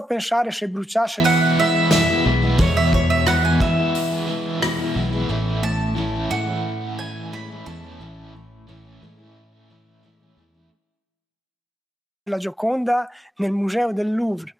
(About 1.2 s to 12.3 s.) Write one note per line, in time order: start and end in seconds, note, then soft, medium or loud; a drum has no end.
1.20 1.91 E2 medium
1.20 1.43 E3 medium
1.20 2.21 E3 medium
1.20 1.42 G#3 medium
1.20 1.41 B3 medium
1.20 1.40 E4 medium
1.24 1.57 F#5 medium
1.24 open hi-hat soft
1.40 1.58 E3 soft
1.40 1.59 G#3 medium
1.40 1.59 B3 medium
1.40 1.60 E4 medium
1.58 1.92 E3 medium
1.58 1.93 G#3 medium
1.58 1.93 B3 medium
1.58 1.94 E4 medium
1.58 1.90 E5 medium
1.91 2.42 E2 medium
1.91 2.42 B2 medium
1.91 2.12 E3 medium
1.91 2.11 G#3 loud
1.91 2.09 B3 medium
1.91 2.08 E4 medium
1.91 2.24 E5 medium
1.91 snare medium
1.91 open hi-hat soft
2.09 2.25 E3 soft
2.09 2.26 G#3 medium
2.09 2.27 B3 medium
2.09 2.28 E4 medium
2.26 2.57 B1 medium
2.26 2.44 E3 medium
2.26 2.44 G#3 medium
2.26 2.42 B3 medium
2.26 2.41 E4 medium
2.42 2.60 E3 medium
2.42 2.60 G#3 medium
2.42 2.60 B3 medium
2.42 2.61 E4 medium
2.58 3.25 E2 medium
2.58 3.56 E2 medium
2.58 3.26 B2 medium
2.58 2.93 E3 medium
2.58 2.93 G#3 medium
2.58 2.93 B3 medium
2.58 2.94 E4 loud
2.58 2.75 C#5 medium
2.58 kick medium
2.58 open hi-hat soft
2.77 2.92 E5 medium
2.93 3.25 E3 medium
2.93 3.25 G#3 medium
2.93 3.25 B3 medium
2.93 3.25 E4 medium
2.93 3.09 C#5 medium
2.93 muted overdriven electric guitar stroke soft
2.93 kick medium
3.10 3.25 E5 medium
3.26 3.77 E2 medium
3.26 3.77 B2 medium
3.26 3.46 E3 medium
3.26 3.45 G#3 medium
3.26 3.43 B3 medium
3.26 3.42 E4 medium
3.26 3.42 F#5 medium
3.26 cross-stick medium
3.26 open hi-hat soft
3.43 3.60 E3 soft
3.43 3.61 G#3 medium
3.43 3.61 B3 medium
3.43 3.63 E4 medium
3.43 3.60 G#5 medium
3.60 3.79 E3 medium
3.60 4.91 E3 medium
3.60 3.78 G#3 medium
3.60 3.77 B3 medium
3.60 3.76 E4 medium
3.60 4.91 E5 medium
3.60 kick medium
3.76 4.13 E3 medium
3.76 4.12 G#3 medium
3.76 4.10 B3 medium
3.76 4.10 E4 medium
3.95 open hi-hat soft
4.10 4.26 E3 medium
4.10 4.28 G#3 medium
4.10 4.28 B3 medium
4.10 4.30 E4 medium
4.27 4.61 E3 medium
4.27 4.62 G#3 medium
4.27 4.61 B3 medium
4.27 4.63 E4 medium
4.59 5.11 E2 medium
4.59 5.11 B2 medium
4.59 4.80 E3 medium
4.59 4.79 G#3 medium
4.59 4.77 B3 medium
4.59 4.76 E4 medium
4.59 cross-stick loud
4.59 open hi-hat soft
4.77 4.94 E3 soft
4.77 4.95 G#3 soft
4.77 4.95 B3 medium
4.77 4.97 E4 medium
4.94 5.27 B1 medium
4.94 5.13 E3 medium
4.94 5.13 G#3 medium
4.94 5.10 B3 medium
4.94 5.10 E4 medium
5.11 5.29 E3 medium
5.11 5.30 G#3 medium
5.11 5.26 B3 medium
5.11 5.31 E4 medium
5.28 6.26 A1 medium
5.28 5.95 A2 medium
5.28 5.62 E3 medium
5.28 5.63 A3 medium
5.28 5.63 C#4 loud
5.28 5.63 E4 medium
5.63 5.96 E3 medium
5.63 5.96 C#4 medium
5.63 5.97 E4 medium
5.63 6.28 A5 medium
5.63 muted overdriven electric guitar stroke soft
5.95 7.30 A2 medium
5.95 6.30 E3 medium
5.95 6.16 A3 medium
5.95 6.14 C#4 medium
5.95 6.12 E4 medium
6.13 6.31 A3 medium
6.13 6.32 C#4 medium
6.13 6.33 E4 medium
6.30 7.62 A2 medium
6.30 6.97 E3 medium
6.30 6.47 G#3 medium
6.30 6.50 A3 medium
6.30 6.49 C#4 medium
6.30 6.47 E4 medium
6.30 6.96 F#5 loud
6.48 6.84 A3 medium
6.48 6.82 C#4 medium
6.48 6.81 E4 medium
6.81 6.99 A3 soft
6.81 6.99 C#4 medium
6.81 7.00 E4 medium
6.98 7.31 E3 medium
6.98 7.32 A3 medium
6.98 7.33 C#4 medium
6.98 7.34 E4 medium
6.98 7.31 G#5 medium
7.31 7.99 A2 medium
7.31 7.65 E3 medium
7.31 7.49 G#3 medium
7.31 7.51 A3 loud
7.31 7.50 C#4 medium
7.31 7.48 E4 medium
7.31 7.65 B5 medium
7.48 7.67 G#3 soft
7.48 7.66 A3 soft
7.48 7.67 C#4 medium
7.48 7.68 E4 medium
7.65 7.98 E2 medium
7.65 7.99 E3 medium
7.65 7.83 G#3 medium
7.65 7.85 A3 medium
7.65 7.83 C#4 medium
7.65 7.81 E4 medium
7.65 8.97 A5 medium
7.83 8.01 G#3 soft
7.83 8.00 A3 medium
7.83 8.00 C#4 medium
7.83 8.02 E4 medium
7.99 8.97 A1 medium
7.99 8.66 A2 medium
7.99 8.33 E3 medium
7.99 8.33 A3 medium
7.99 8.34 C#4 medium
7.99 8.34 E4 medium
8.34 8.68 E3 medium
8.34 8.68 C#4 medium
8.34 8.68 E4 medium
8.34 muted overdriven electric guitar stroke soft
8.67 9.18 A2 medium
8.67 9.00 E3 medium
8.67 8.86 A3 medium
8.67 8.85 C#4 medium
8.67 8.83 E4 medium
8.84 9.01 A3 soft
8.84 9.02 C#4 medium
8.84 9.03 E4 medium
9.01 10.33 A2 medium
9.01 9.51 E3 medium
9.01 9.19 G#3 medium
9.01 9.21 A3 medium
9.01 9.19 C#4 medium
9.01 9.18 E4 medium
9.19 9.54 A3 medium
9.19 9.52 C#4 medium
9.19 9.51 E4 medium
9.52 9.68 A3 soft
9.52 9.70 C#4 soft
9.52 9.70 E4 medium
9.68 10.02 E3 medium
9.68 10.03 A3 medium
9.68 10.04 C#4 medium
9.68 10.05 E4 medium
10.03 10.53 A2 medium
10.03 10.35 E3 medium
10.03 10.20 G#3 medium
10.03 10.22 A3 medium
10.03 10.21 C#4 medium
10.03 10.19 E4 medium
10.20 10.37 G#3 soft
10.20 10.37 A3 soft
10.20 10.38 C#4 soft
10.20 10.38 E4 medium
10.36 10.68 E2 medium
10.36 10.68 E3 medium
10.36 10.54 G#3 medium
10.36 10.56 A3 medium
10.36 10.54 C#4 medium
10.36 10.53 E4 medium
10.54 10.71 G#3 soft
10.54 10.70 A3 medium
10.54 10.69 C#4 medium
10.54 10.68 E4 medium